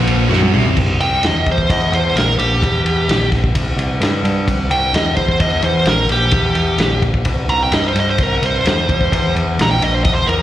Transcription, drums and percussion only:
0.07 ride medium
0.33 snare medium
0.42 high tom medium
0.54 mid tom loud
0.65 floor tom medium
0.77 kick loud
0.77 crash medium
1.01 ride medium
1.23 snare loud
1.23 ride medium
1.46 kick medium
1.46 ride medium
1.58 kick medium
1.70 kick loud
1.70 ride medium
1.93 ride medium
2.17 snare loud
2.17 ride medium
2.39 ride medium
2.63 kick medium
2.63 ride medium
2.86 ride medium
3.09 snare medium
3.09 ride medium
3.32 kick medium
3.32 snare soft
3.32 ride medium
3.44 kick medium
3.55 kick loud
3.55 ride loud
3.79 ride medium
4.02 snare loud
4.02 ride medium
4.25 ride medium
4.48 kick medium
4.48 ride medium
4.71 ride medium
4.94 snare loud
4.94 ride medium
5.16 kick medium
5.16 ride medium
5.29 kick medium
5.40 kick medium
5.40 ride loud
5.62 ride medium
5.86 snare loud
5.86 ride medium
6.09 ride medium
6.31 kick loud
6.31 ride medium
6.55 ride medium
6.78 snare loud
6.78 ride medium
7.02 kick medium
7.02 ride medium
7.14 kick medium
7.25 kick loud
7.25 ride medium
7.49 ride medium
7.72 snare loud
7.72 ride medium
7.96 ride medium
8.18 kick loud
8.18 ride medium
8.43 ride medium
8.66 snare loud
8.66 ride medium
8.89 kick medium
8.89 ride medium
9.01 kick medium
9.12 kick medium
9.12 ride loud
9.36 ride medium
9.59 snare loud
9.59 ride medium
9.82 ride medium
10.05 kick loud
10.05 ride medium
10.29 ride medium

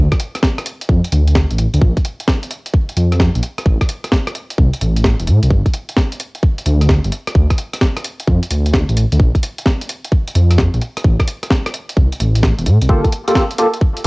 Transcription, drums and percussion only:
0.12 kick medium
0.12 cross-stick medium
0.12 closed hi-hat soft
0.20 closed hi-hat loud
0.35 cross-stick soft
0.35 closed hi-hat medium
0.43 kick loud
0.43 snare loud
0.58 cross-stick medium
0.58 closed hi-hat soft
0.66 closed hi-hat loud
0.81 closed hi-hat medium
0.89 kick loud
1.04 closed hi-hat soft
1.12 closed hi-hat loud
1.27 closed hi-hat medium
1.35 kick loud
1.35 snare loud
1.50 closed hi-hat soft
1.58 closed hi-hat loud
1.73 closed hi-hat medium
1.81 kick loud
1.97 kick medium
1.97 closed hi-hat soft
2.04 closed hi-hat loud
2.20 closed hi-hat medium
2.27 kick loud
2.27 snare loud
2.43 closed hi-hat soft
2.51 closed hi-hat loud
2.66 closed hi-hat medium
2.74 kick loud
2.89 closed hi-hat soft
2.97 closed hi-hat loud
3.12 cross-stick soft
3.12 closed hi-hat medium
3.20 kick loud
3.20 snare loud
3.35 closed hi-hat soft
3.43 closed hi-hat loud
3.58 cross-stick medium
3.58 closed hi-hat medium
3.66 kick loud
3.81 kick medium
3.81 cross-stick medium
3.81 closed hi-hat soft
3.89 closed hi-hat loud
4.04 cross-stick soft
4.04 closed hi-hat medium
4.12 kick loud
4.12 snare loud
4.27 cross-stick medium
4.27 closed hi-hat soft
4.35 closed hi-hat loud
4.50 closed hi-hat medium
4.58 kick loud
4.74 closed hi-hat medium
4.81 closed hi-hat loud
4.97 closed hi-hat medium
5.04 kick loud
5.04 snare loud
5.20 closed hi-hat soft
5.27 closed hi-hat medium
5.43 closed hi-hat medium
5.51 kick loud
5.66 kick medium
5.66 closed hi-hat soft
5.74 closed hi-hat loud
5.89 closed hi-hat medium
5.97 kick loud
5.97 snare loud
6.12 closed hi-hat medium
6.20 closed hi-hat loud
6.35 closed hi-hat medium
6.43 kick loud
6.58 closed hi-hat soft
6.66 closed hi-hat loud
6.81 cross-stick soft
6.81 closed hi-hat medium
6.89 kick loud
6.89 snare loud
7.04 closed hi-hat soft
7.12 closed hi-hat loud
7.27 cross-stick medium
7.27 closed hi-hat medium
7.35 kick loud
7.50 kick medium
7.50 cross-stick soft
7.50 closed hi-hat soft
7.58 closed hi-hat loud
7.73 cross-stick soft
7.73 closed hi-hat medium
7.81 kick loud
7.81 snare loud
7.97 cross-stick medium
7.97 closed hi-hat medium
8.04 closed hi-hat loud
8.20 closed hi-hat medium
8.27 kick loud
8.43 closed hi-hat medium
8.51 closed hi-hat loud
8.66 closed hi-hat medium
8.74 kick loud
8.74 snare loud
8.89 closed hi-hat soft
8.97 closed hi-hat loud
9.12 closed hi-hat medium
9.20 kick loud
9.35 kick medium
9.35 closed hi-hat soft
9.43 closed hi-hat loud
9.58 closed hi-hat medium
9.66 kick loud
9.66 snare loud
9.82 closed hi-hat medium
9.89 closed hi-hat loud
10.05 closed hi-hat medium
10.12 kick loud
10.28 closed hi-hat medium
10.35 closed hi-hat loud
10.51 cross-stick soft
10.51 closed hi-hat medium
10.58 kick loud
10.58 snare loud
10.74 closed hi-hat soft
10.81 closed hi-hat loud
10.97 cross-stick soft
10.97 closed hi-hat medium
11.04 kick loud
11.20 kick medium
11.20 cross-stick medium
11.20 closed hi-hat soft
11.28 closed hi-hat loud
11.43 cross-stick soft
11.43 closed hi-hat medium
11.51 kick loud
11.51 snare loud
11.66 cross-stick medium
11.66 closed hi-hat medium
11.74 closed hi-hat loud
11.89 closed hi-hat medium
11.97 kick loud
12.12 closed hi-hat medium
12.20 closed hi-hat loud
12.35 closed hi-hat medium
12.43 kick loud
12.43 snare loud
12.58 closed hi-hat soft
12.66 closed hi-hat loud
12.81 closed hi-hat medium
12.89 kick loud
13.04 kick medium
13.04 closed hi-hat soft
13.12 closed hi-hat loud
13.27 closed hi-hat medium
13.35 kick loud
13.35 snare loud
13.51 closed hi-hat medium
13.58 closed hi-hat loud
13.74 closed hi-hat medium
13.81 kick loud
13.97 closed hi-hat medium

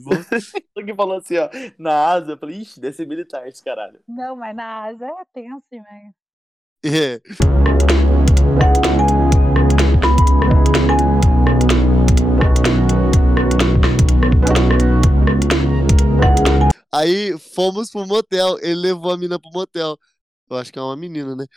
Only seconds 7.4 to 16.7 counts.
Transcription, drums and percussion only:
7.42 kick loud
7.42 closed hi-hat medium
7.66 cross-stick medium
7.80 closed hi-hat soft
7.89 snare loud
7.89 closed hi-hat medium
8.28 kick loud
8.28 closed hi-hat medium
8.37 closed hi-hat medium
8.61 kick loud
8.61 cross-stick medium
8.75 closed hi-hat medium
8.84 snare loud
8.84 closed hi-hat medium
9.08 closed hi-hat soft
9.32 kick loud
9.32 closed hi-hat medium
9.56 cross-stick medium
9.70 closed hi-hat soft
9.79 snare medium
9.79 closed hi-hat medium
9.94 kick medium
10.03 cross-stick medium
10.03 snare medium
10.18 kick loud
10.18 closed hi-hat medium
10.27 closed hi-hat medium
10.42 cross-stick medium
10.51 kick loud
10.66 closed hi-hat medium
10.75 snare loud
10.75 closed hi-hat medium
10.89 cross-stick medium
10.99 closed hi-hat soft
11.22 kick loud
11.22 closed hi-hat medium
11.47 cross-stick medium
11.61 closed hi-hat soft
11.70 snare loud
11.70 closed hi-hat medium
12.08 kick loud
12.08 closed hi-hat medium
12.17 closed hi-hat medium
12.41 kick loud
12.41 cross-stick medium
12.56 closed hi-hat medium
12.65 snare loud
12.65 closed hi-hat medium
12.89 closed hi-hat soft
13.13 kick loud
13.13 closed hi-hat medium
13.37 cross-stick medium
13.51 closed hi-hat soft
13.60 snare loud
13.60 closed hi-hat medium
13.75 kick medium
13.84 cross-stick medium
13.84 snare medium
13.99 kick loud
13.99 closed hi-hat medium
14.09 closed hi-hat medium
14.23 cross-stick medium
14.32 kick loud
14.47 closed hi-hat medium
14.56 snare loud
14.56 closed hi-hat medium
14.71 cross-stick medium
14.80 closed hi-hat soft
15.03 kick loud
15.03 closed hi-hat medium
15.27 cross-stick medium
15.42 closed hi-hat soft
15.51 snare loud
15.51 closed hi-hat medium
15.89 kick loud
15.89 closed hi-hat medium
15.99 closed hi-hat medium
16.22 kick loud
16.22 cross-stick medium
16.37 closed hi-hat medium
16.46 snare loud
16.46 closed hi-hat medium

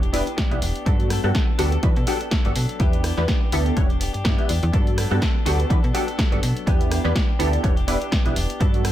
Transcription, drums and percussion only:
0.03 closed hi-hat soft
0.14 open hi-hat loud
0.27 closed hi-hat soft
0.38 kick loud
0.38 snare loud
0.38 closed hi-hat medium
0.51 closed hi-hat soft
0.62 open hi-hat loud
0.76 closed hi-hat medium
0.86 kick loud
0.86 closed hi-hat medium
1.00 closed hi-hat soft
1.10 cross-stick medium
1.10 open hi-hat loud
1.35 kick loud
1.35 snare loud
1.35 closed hi-hat medium
1.59 open hi-hat loud
1.72 closed hi-hat soft
1.83 kick loud
1.83 closed hi-hat medium
1.96 closed hi-hat soft
2.07 open hi-hat loud
2.21 closed hi-hat soft
2.31 kick loud
2.31 snare loud
2.31 closed hi-hat medium
2.45 closed hi-hat soft
2.56 open hi-hat loud
2.69 closed hi-hat soft
2.80 kick loud
2.80 closed hi-hat medium
2.93 closed hi-hat soft
3.04 cross-stick medium
3.04 open hi-hat loud
3.17 snare soft
3.28 kick loud
3.28 snare loud
3.28 closed hi-hat medium
3.52 open hi-hat loud
3.66 closed hi-hat soft
3.77 kick loud
3.77 closed hi-hat medium
3.90 closed hi-hat soft
4.01 open hi-hat loud
4.14 closed hi-hat soft
4.25 kick loud
4.25 snare loud
4.25 closed hi-hat medium
4.39 closed hi-hat soft
4.49 open hi-hat loud
4.63 closed hi-hat soft
4.73 kick loud
4.73 closed hi-hat medium
4.87 closed hi-hat soft
4.98 cross-stick medium
4.98 open hi-hat loud
5.22 kick loud
5.22 snare loud
5.22 closed hi-hat medium
5.46 open hi-hat loud
5.60 closed hi-hat soft
5.70 kick loud
5.70 closed hi-hat medium
5.84 closed hi-hat soft
5.95 open hi-hat loud
6.08 closed hi-hat soft
6.19 kick loud
6.19 snare loud
6.19 closed hi-hat medium
6.32 closed hi-hat soft
6.43 open hi-hat loud
6.57 closed hi-hat soft
6.67 kick loud
6.67 closed hi-hat medium
6.81 closed hi-hat medium
6.91 cross-stick medium
6.91 open hi-hat loud
7.05 snare soft
7.16 kick loud
7.16 snare loud
7.16 closed hi-hat medium
7.40 open hi-hat loud
7.53 closed hi-hat soft
7.64 kick loud
7.64 closed hi-hat medium
7.77 closed hi-hat soft
7.88 open hi-hat loud
8.02 closed hi-hat soft
8.12 kick loud
8.12 snare loud
8.12 closed hi-hat medium
8.26 closed hi-hat soft
8.36 open hi-hat loud
8.50 closed hi-hat medium
8.61 kick loud
8.61 closed hi-hat medium
8.74 closed hi-hat medium
8.85 cross-stick medium
8.85 open hi-hat loud

